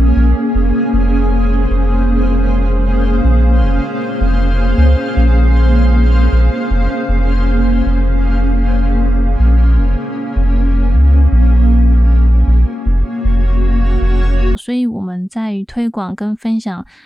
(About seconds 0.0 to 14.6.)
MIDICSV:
0, 0, Header, 1, 3, 480
1, 0, Start_track
1, 0, Key_signature, -5, "minor"
1, 0, Tempo, 769231
1, 1302, Time_signature, 4, 2, 24, 8
1, 9079, End_track
2, 0, Start_track
2, 0, Title_t, "Ambient pad"
2, 0, Program_c, 0, 92
2, 0, Note_on_c, 0, 58, 80
2, 0, Note_on_c, 0, 61, 85
2, 0, Note_on_c, 0, 68, 74
2, 0, Note_on_c, 0, 72, 85
2, 395, Note_on_c, 0, 77, 90
2, 7053, Note_off_c, 0, 58, 0
2, 7060, Note_off_c, 0, 61, 0
2, 7060, Note_off_c, 0, 77, 0
2, 7061, Note_on_c, 0, 58, 75
2, 7063, Note_off_c, 0, 72, 0
2, 7239, Note_on_c, 0, 66, 79
2, 7289, Note_on_c, 0, 61, 87
2, 7324, Note_on_c, 0, 73, 88
2, 8221, Note_on_c, 0, 78, 93
2, 8436, Note_off_c, 0, 68, 0
2, 9079, Note_off_c, 0, 58, 0
2, 9079, Note_off_c, 0, 61, 0
2, 9079, Note_off_c, 0, 66, 0
2, 9079, Note_off_c, 0, 73, 0
2, 9079, Note_off_c, 0, 78, 0
2, 9079, End_track
3, 0, Start_track
3, 0, Title_t, "Sub bass"
3, 0, Program_c, 1, 38
3, 0, Note_on_c, 1, 34, 92
3, 80, Note_off_c, 1, 34, 0
3, 101, Note_on_c, 1, 34, 82
3, 210, Note_off_c, 1, 34, 0
3, 341, Note_on_c, 1, 29, 90
3, 450, Note_off_c, 1, 29, 0
3, 581, Note_on_c, 1, 29, 97
3, 1039, Note_off_c, 1, 29, 0
3, 1063, Note_on_c, 1, 29, 81
3, 2000, Note_off_c, 1, 29, 0
3, 2022, Note_on_c, 1, 34, 80
3, 2259, Note_on_c, 1, 29, 74
3, 2269, Note_off_c, 1, 34, 0
3, 2369, Note_off_c, 1, 29, 0
3, 2624, Note_on_c, 1, 29, 94
3, 2959, Note_off_c, 1, 29, 0
3, 2980, Note_on_c, 1, 37, 101
3, 3090, Note_off_c, 1, 37, 0
3, 3223, Note_on_c, 1, 34, 97
3, 3920, Note_off_c, 1, 34, 0
3, 3944, Note_on_c, 1, 34, 80
3, 4052, Note_off_c, 1, 34, 0
3, 4182, Note_on_c, 1, 29, 92
3, 4291, Note_off_c, 1, 29, 0
3, 4421, Note_on_c, 1, 29, 98
3, 4880, Note_off_c, 1, 29, 0
3, 4903, Note_on_c, 1, 29, 84
3, 5841, Note_off_c, 1, 29, 0
3, 5861, Note_on_c, 1, 34, 83
3, 6101, Note_on_c, 1, 29, 74
3, 6110, Note_off_c, 1, 34, 0
3, 6210, Note_off_c, 1, 29, 0
3, 6465, Note_on_c, 1, 29, 100
3, 6822, Note_on_c, 1, 37, 83
3, 6831, Note_off_c, 1, 29, 0
3, 7034, Note_off_c, 1, 37, 0
3, 7062, Note_on_c, 1, 34, 95
3, 7760, Note_off_c, 1, 34, 0
3, 7782, Note_on_c, 1, 34, 82
3, 7891, Note_off_c, 1, 34, 0
3, 8023, Note_on_c, 1, 29, 92
3, 8131, Note_off_c, 1, 29, 0
3, 8264, Note_on_c, 1, 29, 101
3, 8721, Note_off_c, 1, 29, 0
3, 8744, Note_on_c, 1, 29, 83
3, 9079, Note_off_c, 1, 29, 0
3, 9079, End_track
0, 0, End_of_file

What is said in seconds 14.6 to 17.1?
所以我们在推广跟分享